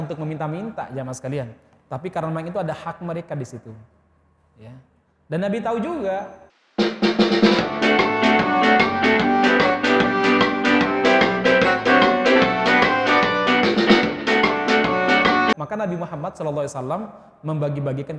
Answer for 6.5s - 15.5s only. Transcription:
6.78 snare
7.02 snare
7.19 snare
7.30 snare
7.42 E3 C4 E4, snare
7.50 snare
7.59 D2 D3 A3 D4, kick
7.81 A3 D4 F#4 A4, closed hi-hat
7.99 A1, kick, cross-stick
8.21 A3 D4 F#4 A4, closed hi-hat
8.39 C2 F#3 D4 F#4 A4, kick
8.62 F#3 A3 D4 F#4 A4, closed hi-hat
8.79 F#1 G3 D4 G4, kick, cross-stick
9.02 A3 D4 F#4 A4, closed hi-hat
9.19 G1 G3 D4 G4, kick
9.42 E3 B3 C4 D4 E4 G4 B4, closed hi-hat
9.60 A1 F#3 D4 F#4 G4 B4, kick, cross-stick
9.83 G3 B3 D4 E4 G4 B4, closed hi-hat
10.00 B1 G3 D4 G4, kick
10.23 B3 D4 G4 B4, closed hi-hat
10.40 G1 G4 B4, kick, cross-stick
10.64 A1 D3 B3 D4 G4 B4, closed hi-hat
10.81 C2 C3 G3 C4, kick
11.03 G3 C4 E4 G4 C5, closed hi-hat
11.21 B1 G4 C5, kick, cross-stick
11.44 C4 E4 G4 C5, closed hi-hat
11.61 A1 F#3 C4 F#4 G4 C5, kick
11.84 F#3 C4 D4 E4 F#4 G4 C5, closed hi-hat
12.01 G1 G4 C5, kick, cross-stick
12.24 G3 C4 E4 G4 C5, closed hi-hat
12.35 A3 F#4 A4
12.42 B1, kick
12.65 B3 D4 F#4 G4 B4, closed hi-hat
12.82 A1 C4 F#4 B4 C5, kick, cross-stick
13.05 B3 D4 F#4 B4 D5, closed hi-hat
13.22 B1 F#4 B4, kick
13.45 B3 D4 F#4 B4, closed hi-hat
13.62 C#2 F#4 B4, kick, snare
13.76 snare
13.86 B3 D4 F#4 B4, snare
14.03 D2, kick
14.26 A3 D4 F#4 A4, closed hi-hat
14.43 C2 D3 A3 D4, kick, cross-stick
14.66 A3 D4 F#4 A4, closed hi-hat
14.84 B1 F#3 D4 F#4 A4, kick
15.07 A3 D4 F#4 A4, closed hi-hat
15.25 F#1 F#3 D4 F#4, kick, cross-stick
15.47 A3 D4 F#4 A4, closed hi-hat

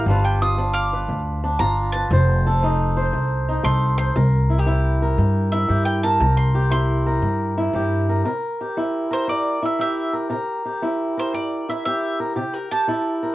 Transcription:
Already playing: F5
0.06 G1 G2 G3 D4 F4
0.10 B4
0.25 G5
0.42 F4 D#6
0.58 G3 D4
0.73 F5 D6
0.93 B4
1.08 D2 D3
1.44 D4
1.59 G1 G3 F4 A#5
1.92 B4 A5
2.11 F1 F3 C5
2.47 A4
2.63 A3 D#4
2.97 C5
3.13 C2 C3
3.49 D#4
3.63 C2 A3 A4 C6
3.98 C5 C6
4.16 C2 C3 A#4
4.50 E4
4.58 G4
4.66 G3 E4
5.02 A#4
5.18 G2
5.52 E4 E5
5.69 G2 G3 G4
5.85 G5
6.03 A#4 A5
6.20 C2 C3 A#4
6.37 C6
6.55 G4
6.71 G3 E4 C6
7.07 A#4
7.22 G2
7.58 E4
7.73 G2 G3 G4
8.09 A#4
8.25 C3 A#4
8.61 G4
8.77 G3 E4
9.11 A#4 C5
9.28 G2 D5
9.62 E4 E5
9.79 G3 G4 E5
10.13 A#4
10.30 C3 A#4
10.65 G4
10.82 G3 E4
11.17 A#4 C5
11.34 G2 D5
11.69 E4 E5
11.85 G3 G4 E5
12.20 A#4
12.36 C3 G4
12.54 A#4
12.72 G4 A5
12.88 G3 E4
13.23 A#4

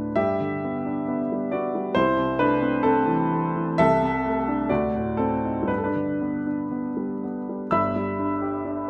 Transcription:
Already playing: D2 A2 A3 D4 B4
0.16 G2 G4 E5
0.40 D3
0.65 B3
0.85 D4
1.08 B3
1.32 G3
1.52 B3 F#4 D5
1.75 G3
1.95 C2 E4 C5
2.18 C3
2.39 A3 D4 B4
2.61 C4
2.83 A3 C4 A4
3.06 E3
3.32 A3
3.56 E3
3.78 C2 A4 E5
4.02 C3
4.26 A3
4.48 D4
4.70 D2 F#4 D5
4.96 A2
5.17 C4 A4
5.44 D#4
5.63 G2
5.68 B4
5.78 A4
5.84 D4 B4
5.95 D3
6.21 B3
6.47 D4
6.71 B3
6.97 G3
7.24 B3
7.49 G3
7.71 G1 G2 E5 B5 E6
7.96 G3
8.19 D4
8.42 G4
8.65 D4

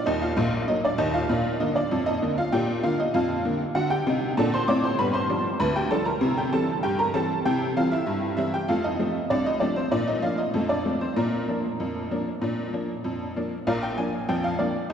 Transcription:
0.06 D#2 D#3 D#4 D#5
0.22 F4 F5
0.37 A#1 A#2
0.68 F#3 A#3 D#4 D#5
0.85 D4 D5
0.98 D#2 D#3 D#4 D#5
1.14 F4 F5
1.29 A#2 D4
1.60 D3 A#3 D#4 D#5
1.76 D4 D5
1.91 F2
2.06 D#4 D#5
2.22 D3 A#3
2.38 F4 F5
2.52 A#2 D4 G4 G5
2.83 D3 A#3 F4 F5
3.00 D#4 D#5
3.14 F2 F4 F5
3.45 D3 A#3
3.75 D3 F#4 F#5
3.90 G4 G5
4.07 C3 D#4
4.37 A#2 D4 A4 A5
4.54 C5 C6
4.68 A2 C4 D5 D6
4.84 C5 C6
4.99 G2 B3 B4 B5
5.14 C5 C6
5.29 F3 G3 D4
5.60 D2 B4 B5
5.76 G4 G5
5.91 F3 G3 D4 A4 A5
6.06 A#4 A#5
6.21 C3 E4
6.38 G4 G5
6.52 E3 G3 C4 A4 A5
6.83 G2 G4 G5
6.99 A#4 A#5
7.14 E3 G3 C4 A4 A5
7.45 C3 E4 G4 G5
7.76 E3 G3 C4 F4 F5
7.92 E4 E5
8.07 G2
8.37 E3 G3 C4 E4 E5
8.54 G4 G5
8.68 F2 A3 F4 F5
8.84 D#4 D#5
8.99 F3 A3 C4
9.30 C2 D4 D5
9.46 D#4 D#5
9.60 F3 A3 C4 D4 D5
9.76 C4 C5
9.92 A#2 D4 D5
10.07 D#4 D#5
10.22 F3 A#3 D4 F4 F5
10.38 D#4 D#5
10.54 F2 A3
10.69 D4 D5
10.85 F3 A3 C4
11.01 C4 C5
11.16 A#2 A#3 D4 A#4
11.48 F3 A#3 D4
11.80 F2
12.11 F3 A#3 D4
12.42 A#2 D4
12.73 F3 A#3 D4
13.04 F2
13.36 F3 A#3 D4
13.67 A#1 A#2 A#4 D5 F5
13.83 G5
13.98 F3 A#3 D4 G#5
14.29 F2 F3 G5
14.44 F5
14.59 F3 A#3 D4 D5
14.90 D#2 D#3 D#5

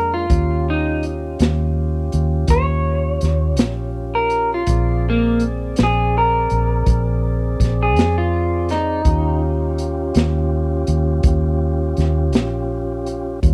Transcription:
Already playing: F2 G#3 A#3 D4 A#4
0.14 F4
0.29 D#2 C#4 F4 G4, kick, closed hi-hat
0.70 D#4
1.03 closed hi-hat
1.39 D#2, snare, closed hi-hat
2.12 D#2, closed hi-hat
2.48 D#2 C#5, kick, closed hi-hat
3.21 D#2, snare, closed hi-hat
3.57 A#1, snare, closed hi-hat
4.15 A#4
4.30 closed hi-hat
4.54 F4
4.66 A#1 C4 G#4 D5, kick, closed hi-hat
5.10 A#3
5.40 closed hi-hat
5.76 A#1, snare, closed hi-hat
5.83 G#4
6.18 A#4
6.50 A#1, closed hi-hat
6.86 A#1, kick, closed hi-hat
7.60 A#1, kick, snare, closed hi-hat
7.83 G#4
7.96 F2, snare, closed hi-hat
8.18 F4
8.69 D#4, snare, closed hi-hat
9.05 D#2 C#4 F4 G4, kick, closed hi-hat
9.78 closed hi-hat
10.14 D#2, snare, closed hi-hat
10.87 D#2, closed hi-hat
11.23 D#2, kick, closed hi-hat
11.97 D#2, snare, closed hi-hat
12.33 A#1, snare, closed hi-hat
13.06 closed hi-hat
13.42 D#2 G3 C#4 F4, kick, closed hi-hat

